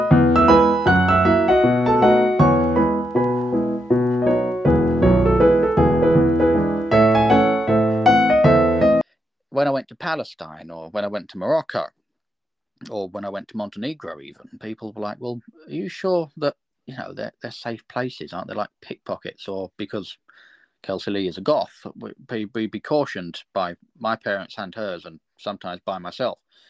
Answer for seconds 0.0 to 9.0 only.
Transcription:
Already playing: D#6
0.11 E2
0.36 E5 E6
0.48 G#3 B3 E4 B4 G#5 B5
0.86 F#2 F#5 F#6
1.08 E5 E6
1.25 F#3 A#3 E4 E5
1.48 F#4 D#5 F#5
1.63 B2
1.86 A4 A5
2.01 A3 B3 D#4 F#4 D#5 F#5
2.39 E2 C#5 G#5 C#6
2.76 G#3 B3 E4 B4 G#5 B5
3.15 B2 B4 G#5 B5
3.52 G#3 B3 E4
3.90 B2
4.22 F#3 D#5
4.26 B3 D#4 F#4 C#5
4.65 E1 E2 E4 G#4 B4
5.02 B0 B1 C#5
5.26 A4
5.39 E3 G#3 B3 E4 G#4 B4
5.63 A4
5.77 E1 E2 B3 E4 G#4
6.02 E4 G#4 B4
6.15 E2
6.40 E4 G#4 B4
6.54 E3 G#3 D4
6.91 A2 A4 C#5 E5
7.15 G#5
7.29 E3 A3 C#4 A4 C#5 F#5
7.67 A2 A4 C5 E5
8.06 E3 A3 C4 F#5
8.30 D#5
8.44 E2 A4 C5 E5
8.80 E3 A3 C4 D#5

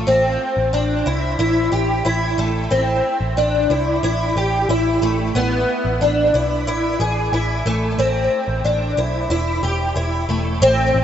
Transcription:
0.07 A1 C4
0.57 A1
0.73 A1 D4
1.06 C2 E4
1.39 A1 E4
1.72 A1 G4
2.05 A1 E4
2.38 A1 A3
2.71 A1 C4
3.20 A1
3.37 A1 D4
3.70 C2 E4
4.03 A1 E4
4.36 A1 G4
4.69 A1 E4
5.02 A1 A3
5.35 A1 B3
5.85 A1
6.01 A1 D4
6.34 B1 E4
6.67 A1 E4
7.00 A1 G#4
7.32 A1 E4
7.66 A1 A3
7.98 A1 C4
8.48 A1
8.64 A1 D4
8.97 B1 E4
9.30 E1 E4
9.63 E1 G4
9.96 E1 E4
10.29 E1 A3
10.62 A1 C4
10.94 A1

